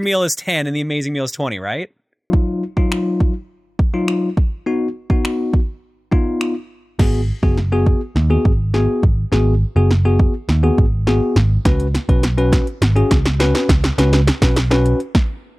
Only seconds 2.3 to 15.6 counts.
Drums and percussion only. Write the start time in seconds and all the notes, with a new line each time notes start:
2.33 kick
2.77 kick
2.92 finger snap
3.20 kick
3.79 kick
4.08 finger snap
4.37 kick
5.10 kick
5.25 finger snap
5.53 kick
6.12 kick
6.41 finger snap
6.99 kick, snare, crash
7.43 kick
7.58 snare
7.86 kick
8.16 snare
8.45 kick
8.74 snare
9.03 kick
9.32 snare
9.91 snare
10.19 kick
10.49 snare
10.78 kick
11.07 snare
11.36 snare
11.65 kick, snare, closed hi-hat
11.80 closed hi-hat
11.95 snare, closed hi-hat
12.09 kick, closed hi-hat
12.23 snare, closed hi-hat
12.38 closed hi-hat
12.52 kick, snare, closed hi-hat
12.67 closed hi-hat
12.82 snare, closed hi-hat
12.96 closed hi-hat
13.11 kick, snare, closed hi-hat
13.26 snare, closed hi-hat
13.40 snare, closed hi-hat
13.55 snare, closed hi-hat
13.69 kick, snare, closed hi-hat
13.84 snare, closed hi-hat
13.98 snare, closed hi-hat
14.13 snare, closed hi-hat
14.27 snare, closed hi-hat
14.42 kick, snare, closed hi-hat
14.56 snare, closed hi-hat
14.71 snare, closed hi-hat
14.86 closed hi-hat
15.00 closed hi-hat
15.15 kick, snare